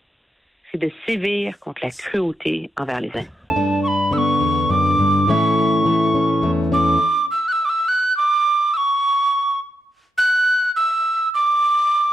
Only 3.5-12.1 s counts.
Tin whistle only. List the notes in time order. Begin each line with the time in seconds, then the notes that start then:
Already playing: A5
3.83 C#6
3.88 B5
4.13 E6
4.18 C#6
4.71 D6
5.29 C#6
6.73 D6
7.31 E6
7.48 F#6
7.52 E6
7.65 D6
7.69 E6
7.88 F#6
8.17 D6
8.74 C#6 E6
10.18 F#6
10.76 E6
11.34 D6